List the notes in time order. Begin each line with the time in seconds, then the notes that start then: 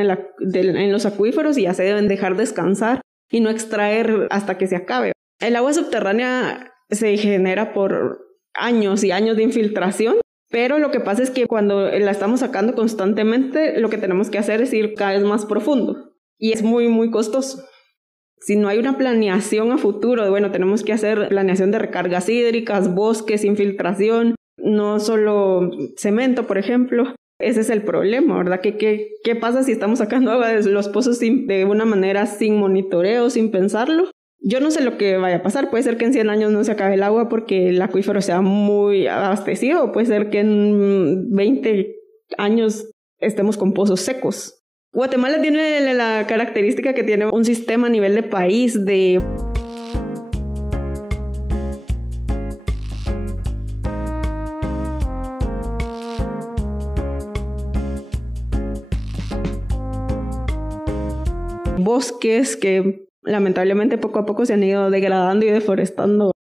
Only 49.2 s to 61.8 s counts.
Already playing: F#1 D#3 G#3 C4 D#4 G#4 C5
49.20 A#3
49.38 G#1, muted clean electric guitar stroke, cabasa
49.55 kick, cross-stick, closed hi-hat, cabasa, long guiro
49.77 closed hi-hat, cabasa
49.94 D#3 G#3 C4 D#4 G#4 C5, kick, closed hi-hat, cabasa
50.15 muted clean electric guitar stroke, cabasa
50.33 C#2 G#3, kick, closed hi-hat, cabasa
50.56 closed hi-hat, cabasa
50.71 C#2 G#3 C#4 F4 G#4 C#5, kick, closed hi-hat, cabasa
50.95 cabasa
51.11 C2, kick, cross-stick, closed hi-hat, cabasa
51.34 closed hi-hat, cabasa
51.50 G#3 C#4 F4 G#4 C#5, kick, open hi-hat, cabasa
51.72 cabasa
51.88 A#1, kick, closed hi-hat, cabasa
52.12 closed hi-hat, cabasa
52.28 G#1 G#3 C#4 F4 G#4 C#5, kick, closed hi-hat, cabasa
52.51 muted clean electric guitar stroke, cabasa
52.67 G#1, kick, cross-stick, closed hi-hat, cabasa, long guiro
52.89 muted clean electric guitar stroke, closed hi-hat, cabasa
53.06 F#1 G#3 C#4 F4 G#4 C#5, kick, closed hi-hat, cabasa
53.27 closed hi-hat, cabasa
53.45 G#1, kick, closed hi-hat, cabasa
53.68 closed hi-hat, cabasa
53.83 A#1 D#3 G#3 C4 D#4 G#4 C5, kick, open hi-hat, cabasa
54.06 closed hi-hat, cabasa
54.23 G#1, kick, cross-stick, closed hi-hat, cabasa
54.46 closed hi-hat, cabasa
54.62 C2 D#3 G#3 C4 D#4 G#4 C5, kick, cross-stick, open hi-hat, cabasa
54.85 cabasa
55.00 F1 C4, kick, closed hi-hat, cabasa
55.24 closed hi-hat, cabasa
55.40 F#1 D#3 G#3 A#3 C4 D#4 G#4 C5, kick, closed hi-hat, cabasa
55.63 G#1, muted clean electric guitar stroke, closed hi-hat, cabasa
55.80 kick, cross-stick, closed hi-hat, cabasa, long guiro
56.02 closed hi-hat, cabasa
56.18 D#3 G#3 C4 D#4 G#4 C5, kick, closed hi-hat, cabasa
56.41 muted clean electric guitar stroke, cabasa
56.57 C#2 G#3, kick, closed hi-hat, cabasa
56.80 closed hi-hat, cabasa
56.97 C#2 G#3 C#4 F4 G#4 C#5, kick, closed hi-hat, cabasa
57.20 cabasa
57.35 C2, kick, cross-stick, closed hi-hat, cabasa
57.58 closed hi-hat, cabasa
57.74 G#3 C#4 F4 G#4 C#5, kick, open hi-hat, cabasa
57.96 cabasa
58.12 A#1, kick, closed hi-hat, cabasa
58.36 closed hi-hat, cabasa
58.52 G#1 G#3 C#4 F4 G#4 C#5, kick, closed hi-hat, cabasa
58.75 muted clean electric guitar stroke, closed hi-hat, cabasa
58.92 G#1, kick, snare, cabasa, long guiro
59.14 muted clean electric guitar stroke, cabasa
59.18 snare
59.31 F#1 G#3 C#4 F4 G#4 C#5, cabasa
59.45 snare
59.53 cabasa
59.70 G#1 C4, kick, closed hi-hat, cabasa
59.93 G#2, closed hi-hat, cabasa
60.08 A#1 D#3 G#3 C4 D#4 G#4 C5, kick, closed hi-hat, cabasa
60.32 G#2, cabasa
60.48 G#1 D#4, kick, cross-stick, closed hi-hat, cabasa
60.71 G#2, closed hi-hat, cabasa
60.87 C2 D#3 G#3 C4 D#4 G#4 C5, kick, cross-stick, open hi-hat, cabasa
61.09 G#2, cabasa
61.25 F1 F4, kick, closed hi-hat, cabasa
61.49 G#2, closed hi-hat, cabasa
61.65 F#1 D#3 G#3 C4 D#4 G#4 C5, kick, closed hi-hat, cabasa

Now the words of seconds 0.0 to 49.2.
el, en los acuíferos y ya se deben dejar descansar y no extraer hasta que se acabe. El agua subterránea se genera por años y años de infiltración, pero lo que pasa es que cuando la estamos sacando constantemente, lo que tenemos que hacer es ir cada vez más profundo y es muy, muy costoso. Si no hay una planeación a futuro, bueno, tenemos que hacer planeación de recargas hídricas, bosques, infiltración, no solo cemento, por ejemplo, ese es el problema, ¿verdad? ¿Qué, qué, qué pasa si estamos sacando agua de los pozos de una manera sin monitoreo, sin pensarlo? Yo no sé lo que vaya a pasar. Puede ser que en 100 años no se acabe el agua porque el acuífero sea muy abastecido. Puede ser que en 20 años estemos con pozos secos. Guatemala tiene la característica que tiene un sistema a nivel de país de